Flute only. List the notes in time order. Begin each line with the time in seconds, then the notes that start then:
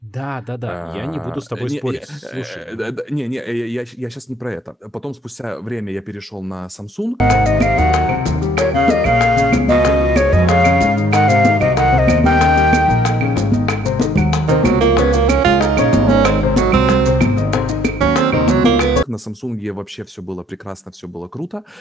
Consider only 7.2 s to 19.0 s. Already playing: F#5
7.46 D#5
7.62 F5
7.78 F#5
8.58 C#5
8.73 F5
8.90 D#5
9.05 F5
9.69 D#5
10.17 C#5
10.33 D#5
10.49 F5
11.13 F#5
11.28 F5
11.60 D#5
11.77 F#5
11.98 D#5
12.25 G5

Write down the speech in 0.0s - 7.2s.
Да, да, да. Я не буду с тобой не, спорить. Не, Слушай. Э, не, не, я, я сейчас не про это. Потом спустя время я перешел на Samsung.